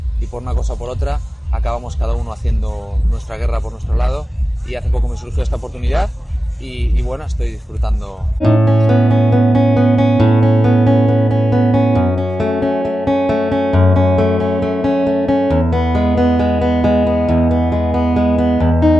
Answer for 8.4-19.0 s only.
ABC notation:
X:1
M:4/4
L:1/16
Q:1/4=68
K:E
V:1 name="Steel-string acoustic guitar"
A,, C B, C B, C B, C A,, C B, C B, C B, C | F,, C A, C A, C A, C F,, C A, C A, C A, C | E,, B, G, B, G, B, G, B, E,, B, G, B, G, B, E,, D |]